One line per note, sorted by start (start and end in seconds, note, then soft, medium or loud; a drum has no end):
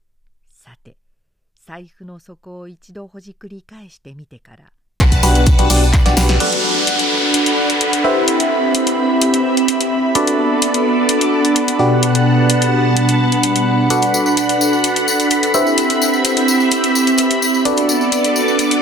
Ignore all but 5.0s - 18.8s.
5.00 5.21 B1 loud
5.00 6.38 B4 medium
5.00 6.38 F#5 medium
5.00 6.38 A5 medium
5.12 kick medium
5.12 closed hi-hat medium
5.12 tambourine soft
5.23 5.56 B1 loud
5.23 5.45 B3 medium
5.23 5.45 D4 medium
5.23 5.45 F#4 medium
5.23 5.45 G4 medium
5.23 5.45 B4 loud
5.23 open hi-hat medium
5.23 tambourine medium
5.35 closed hi-hat soft
5.35 tambourine soft
5.46 kick loud
5.46 closed hi-hat medium
5.46 tambourine soft
5.58 5.68 B1 loud
5.58 5.68 B3 loud
5.58 5.68 D4 medium
5.58 5.68 F#4 medium
5.58 5.68 G4 medium
5.58 5.68 B4 loud
5.58 closed hi-hat medium
5.58 tambourine soft
5.70 6.03 B1 loud
5.70 5.84 B3 medium
5.70 5.84 D4 medium
5.70 5.84 F#4 medium
5.70 5.84 G4 medium
5.70 5.84 D5 medium
5.70 open hi-hat loud
5.70 tambourine medium
5.84 tambourine soft
5.93 kick loud
5.93 clap loud
5.93 closed hi-hat medium
5.93 tambourine soft
6.06 6.15 B1 medium
6.06 6.14 B3 loud
6.06 6.14 D4 medium
6.06 6.14 F#4 medium
6.06 6.14 G4 medium
6.06 6.14 D5 loud
6.06 snare medium
6.06 closed hi-hat medium
6.06 tambourine soft
6.17 6.38 B1 loud
6.17 6.37 B3 medium
6.17 6.37 D4 medium
6.17 6.37 F#4 medium
6.17 6.37 G4 medium
6.17 6.37 B4 medium
6.17 snare medium
6.17 open hi-hat medium
6.17 tambourine loud
6.28 snare medium
6.28 closed hi-hat soft
6.28 tambourine soft
6.40 8.89 D4 medium
6.40 8.03 D4 medium
6.40 8.02 F#4 medium
6.40 8.02 A4 medium
6.40 8.02 B4 medium
6.40 8.02 D5 medium
6.40 8.02 F#5 medium
6.40 8.03 F#5 medium
6.40 10.12 B5 medium
6.40 closed hi-hat medium
6.40 crash medium
6.40 downlifter medium
6.53 closed hi-hat medium
6.61 8.76 F#5 medium
6.77 18.82 B5 medium
6.83 8.84 A4 medium
6.87 closed hi-hat medium
6.99 closed hi-hat soft
7.34 closed hi-hat medium
7.46 closed hi-hat medium
7.70 closed hi-hat soft
7.81 closed hi-hat medium
7.93 closed hi-hat medium
8.04 10.15 C4 medium
8.04 10.13 C4 medium
8.04 10.13 E4 medium
8.04 10.13 G4 medium
8.04 10.13 B4 medium
8.04 10.13 C5 medium
8.04 10.13 E5 medium
8.28 10.15 G4 medium
8.28 closed hi-hat medium
8.40 closed hi-hat soft
8.61 10.81 E5 medium
8.75 closed hi-hat medium
8.87 closed hi-hat soft
9.22 closed hi-hat medium
9.34 closed hi-hat soft
9.57 closed hi-hat soft
9.68 closed hi-hat medium
9.81 closed hi-hat soft
10.15 11.78 B3 medium
10.15 16.39 D4 medium
10.15 11.77 D4 medium
10.15 11.77 F#4 medium
10.15 11.78 A4 medium
10.15 11.77 A4 medium
10.15 11.77 B4 medium
10.15 11.78 D5 medium
10.15 11.77 D5 medium
10.15 closed hi-hat medium
10.27 12.51 A4 medium
10.27 closed hi-hat soft
10.62 closed hi-hat medium
10.74 closed hi-hat soft
10.89 16.39 F#5 medium
11.09 closed hi-hat medium
11.21 closed hi-hat soft
11.45 closed hi-hat soft
11.56 closed hi-hat medium
11.68 closed hi-hat soft
11.79 13.88 B2 medium
11.79 13.90 B2 medium
11.79 13.88 B3 medium
11.79 13.88 D4 medium
11.79 13.88 F#4 medium
11.79 13.88 G4 medium
11.79 13.88 B4 medium
11.79 13.88 D5 medium
11.79 13.88 F#5 medium
11.79 13.88 A5 medium
12.03 closed hi-hat medium
12.15 closed hi-hat soft
12.50 closed hi-hat medium
12.62 closed hi-hat soft
12.70 13.90 G3 medium
12.97 closed hi-hat medium
13.09 closed hi-hat soft
13.32 closed hi-hat soft
13.43 closed hi-hat medium
13.56 closed hi-hat soft
13.90 15.53 D4 medium
13.90 15.52 F#4 medium
13.90 15.52 A4 medium
13.90 15.52 B4 medium
13.90 15.52 D5 medium
13.90 15.52 F#5 medium
13.90 15.53 F#5 medium
13.90 17.62 B5 medium
13.90 closed hi-hat medium
13.90 tambourine soft
14.02 closed hi-hat soft
14.02 tambourine soft
14.14 tambourine medium
14.26 16.39 A4 medium
14.26 tambourine soft
14.37 closed hi-hat medium
14.37 tambourine soft
14.49 closed hi-hat soft
14.49 tambourine soft
14.61 tambourine medium
14.73 tambourine soft
14.84 closed hi-hat medium
14.84 tambourine medium
14.96 closed hi-hat soft
14.96 tambourine soft
15.08 tambourine medium
15.20 closed hi-hat soft
15.20 tambourine soft
15.30 closed hi-hat medium
15.30 tambourine soft
15.43 closed hi-hat soft
15.43 tambourine soft
15.54 17.63 C4 medium
15.54 17.65 C4 medium
15.54 17.63 E4 medium
15.54 17.63 G4 medium
15.54 17.63 B4 medium
15.54 17.63 C5 medium
15.54 17.63 E5 medium
15.54 tambourine medium
15.67 tambourine soft
15.76 17.65 G4 medium
15.76 closed hi-hat medium
15.76 tambourine soft
15.90 closed hi-hat soft
15.90 tambourine soft
16.02 tambourine medium
16.13 tambourine soft
16.25 closed hi-hat medium
16.25 tambourine medium
16.37 closed hi-hat soft
16.37 tambourine soft
16.48 18.31 E5 medium
16.48 tambourine medium
16.60 tambourine soft
16.71 closed hi-hat medium
16.71 tambourine soft
16.84 closed hi-hat soft
16.84 tambourine soft
16.95 tambourine medium
17.07 closed hi-hat soft
17.07 tambourine soft
17.18 closed hi-hat medium
17.18 tambourine soft
17.31 closed hi-hat soft
17.31 tambourine soft
17.42 tambourine medium
17.54 tambourine soft
17.65 18.82 B3 medium
17.65 18.82 D4 medium
17.65 18.82 F#4 medium
17.65 18.82 A4 medium
17.65 18.82 B4 medium
17.65 18.82 D5 medium
17.65 closed hi-hat medium
17.65 tambourine soft
17.65 riser medium
17.77 closed hi-hat medium
17.77 tambourine soft
17.89 tambourine medium
17.97 18.82 A4 medium
17.97 tambourine soft
18.12 closed hi-hat medium
18.12 tambourine medium
18.17 18.82 F#5 medium
18.24 closed hi-hat soft
18.24 tambourine soft
18.36 tambourine medium
18.48 tambourine soft
18.59 closed hi-hat medium
18.59 tambourine soft
18.71 closed hi-hat medium
18.71 tambourine soft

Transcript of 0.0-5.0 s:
さて財布の底を一度ほじくり返してみてから